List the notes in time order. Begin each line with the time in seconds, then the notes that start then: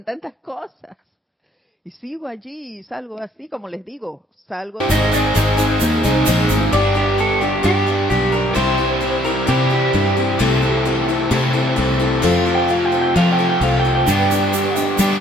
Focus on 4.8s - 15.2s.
Already playing: G2 D4 E4 C5
4.89 G#1 G#2 D#3 G#3 C4 D#4 G#4 C5 D#5, shaker
5.12 G#3 C4 D#4 G#4 D5, shaker
5.34 G#1 G#2 D#3 G#3 C4 D#4 G#4 C5, shaker
5.57 G#3 C4 D#4 G#4, shaker
5.80 D#2 G#3 C4 D#4 G#4, shaker
6.03 C2 G#3 C4 D#4 G#4, shaker
6.26 A#1 G#2 D#3 G#3 C4 D#4 G#4, shaker
6.44 G3 A3
6.48 G#1 G#3 B3 C4 D#4 G#4, shaker
6.54 D4 E4
6.60 F4 G4
6.65 A4 B4
6.71 G1 G2 D3 G3 B3 D4 G4 B4 C5 D5
6.95 G3 B3 D4 G4
7.18 G3 B3 D4 G4 A4
7.41 G3 B3 D4 G4
7.63 G2 D3 G3 B3 D4 G4
7.86 G3 B3 D4 G4
8.10 B1 G3 B3 D4 G4
8.32 G3 B3 D4 G4 A#4
8.54 C2 C3 E3 G3 C4 E4 G4 C5
8.78 C4 E4 G4
9.01 G3 C4 E4 G4
9.24 C4 E4 G4 A#4
9.47 C3 E3 G3 C4 E4 G4
9.70 C4 E4 G4
9.93 G2 G3 C4 E4 G4
10.17 C4 E4 G4
10.39 C2 C3 E3 A3 C4 E4 A4 C5
10.62 C4 E4 A4
10.85 A3 C4 E4 A4
11.08 C4 E4 A4
11.31 C3 E3 A3 C4 E4 A4
11.53 C4 E4 A4
11.76 C2 A3 C4 E4 A4
11.99 C4 E4 A4
12.21 F2 C3 F3 A3 C4 F4 A4 C5
12.46 C4 F4 A4
12.55 G5
12.68 F3 C4 F4 A4 F5
12.85 G5
12.92 C4 F4 A4
13.01 G5
13.14 F2 C3 F3 A3 C4 F4 A4 F5
13.33 G5
13.39 C4 F4 A4
13.49 G5
13.61 C2 F3 C4 F4 A4 F5
13.80 G5
13.85 C4 F4 A4
13.95 G5
14.06 G2 D3 G3 B3 D4 G4 B4, shaker
14.31 G3 B3 D4 G4, shaker
14.53 G3 B3 D4 G4, shaker
14.76 G3 B3 D4 G4, shaker
14.98 G2 D3 G3 B3 D4 G4, shaker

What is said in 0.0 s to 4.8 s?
tantas cosas? Y sigo allí y salgo así, como les digo, salgo